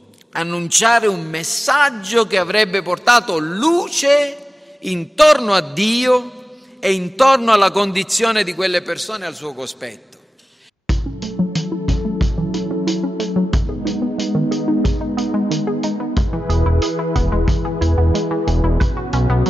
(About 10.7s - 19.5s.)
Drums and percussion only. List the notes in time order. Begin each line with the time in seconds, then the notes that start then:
10.89 kick, closed hi-hat
11.22 closed hi-hat
11.55 closed hi-hat
11.88 kick, closed hi-hat
12.21 kick, closed hi-hat
12.54 closed hi-hat
12.87 closed hi-hat
13.20 closed hi-hat
13.53 kick, closed hi-hat
13.87 closed hi-hat
14.19 closed hi-hat
14.52 closed hi-hat
14.85 kick, closed hi-hat
15.18 closed hi-hat
15.51 closed hi-hat
15.83 closed hi-hat
16.16 kick, closed hi-hat
16.50 closed hi-hat
16.82 closed hi-hat
17.15 kick, closed hi-hat
17.48 kick, closed hi-hat
17.82 closed hi-hat
18.15 closed hi-hat
18.47 closed hi-hat
18.81 kick, closed hi-hat
19.13 closed hi-hat
19.46 closed hi-hat